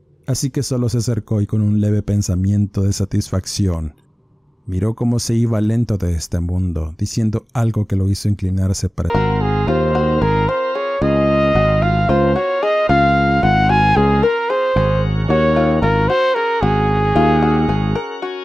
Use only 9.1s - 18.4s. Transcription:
<<
  \new Staff \with { instrumentName = "Trumpet" } { \time 7/8 \key aes \mixolydian \tempo 4 = 112 bes'8 aes'8 c''4 bes'8 c''8 des''8 | ees''4. f''8 c''8 des''8 ees''8 | f''4 ges''8 aes''8 aes'8 bes'8 c''8~ | c''8 r8 des''4 bes'8 c''8 bes'8 |
aes'2. r8 | }
  \new Staff \with { instrumentName = "Five-string banjo" } { \time 7/8 \key aes \mixolydian ges'4 f'8 ges'8 aes'8 bes'8 aes'8 | aes'4 ges'8 f'8 f'8 ges'8 aes'8 | f'4 f'8 ges'8 aes'8 bes'8 aes'8 | aes'4 ges'8 f'8 f'8 ges'8 aes'8 |
ges'4 f'8 ges'8 aes'8 bes'8 ges'8 | }
  \new Staff \with { instrumentName = "Tonewheel organ" } { \time 7/8 \key aes \mixolydian << { r2. r8 | r2. r8 | r2. r8 | r2. r8 |
r2 r8 ges''8 aes''8 | } \\ { <c' f' bes'>2.~ <c' f' bes'>8 | <c' f' bes'>2.~ <c' f' bes'>8~ | <c' f' bes'>2.~ <c' f' bes'>8 | <des' ges' bes'>2.~ <des' ges' bes'>8~ |
<des' ges' bes'>2.~ <des' ges' bes'>8 | } >> }
  \new Staff \with { instrumentName = "Fretless electric bass" } { \clef bass \time 7/8 \key aes \mixolydian aes,,4 ees,4 aes,,8 r4 | des,4 aes,,4 des,8 r4 | des,4 aes,,4 des,8 r4 | aes,,4 ees,4 aes,,8 r4 |
aes,,4 ees,4 aes,,8 r4 | }
>>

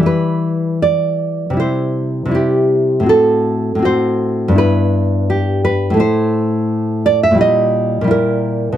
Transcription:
\new Staff \with { instrumentName = "Nylon-string guitar" } { \time 2/4 \key e \minor \tempo 4 = 83 << { b'4 d''4 | c''4 g'4 | a'4 c''4 | b'4 g'8 b'8 |
c''4. d''16 e''16 | dis''4 bes'4 | } \\ { <e g e'>2 | <c g e'>4 <c g e'>4 | <a, c' fis'>4 <a, c' fis'>4 | <g, b e'>2 |
<a, a e'>2 | <bes, g e'>4 <bes, g e'>4 | } >> }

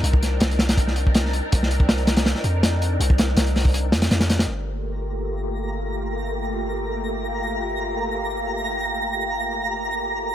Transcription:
<<
  \new Staff \with { instrumentName = "Synth texture" } { \time 4/4 \key g \minor \tempo 4 = 162 r1 | r1 | r1 | bes''1~ |
bes''1~ | bes''1~ | bes''1 | }
  \new Staff \with { instrumentName = "String machine" } { \time 4/4 \key g \minor <c' d' ees' bes'>1~ | <c' d' ees' bes'>1~ | <c' d' ees' bes'>1 | <a bes f' g'>1~ |
<a bes f' g'>1~ | <a bes f' g'>1~ | <a bes f' g'>1 | }
  \new Staff \with { instrumentName = "808-style bass" } { \clef bass \time 4/4 \key g \minor c,4 c,2~ c,8 r8 | c,2 r8 f,4. | c,4 c,4. f,8 f,4 | g,,1~ |
g,,1~ | g,,1~ | g,,1 | }
  \new DrumStaff \with { instrumentName = "Drums" } \drummode { \time 4/4 hh16 bd16 <hh sn>8 <hh sn>16 hh16 <hh sn>16 <hh sn>16 <hh bd>16 sn16 hh16 bd16 <hh sn>16 sn16 hh8 | <hh bd>16 sn16 hh16 bd16 <hh sn>16 hh16 <hh sn>16 <hh sn>16 <hh sn>16 sn16 hh8 <hh sn>8 hh8 | hh16 bd16 <hh sn>8 <hh sn>16 hh16 <hho sn>16 bd16 hh8 <hh sn>16 <hh sn>16 <hh sn>16 <hh sn>16 <hh sn>16 <hh sn>16 | r4 r4 r4 r4 |
r4 r4 r4 r4 | r4 r4 r4 r4 | r4 r4 r4 r4 | }
>>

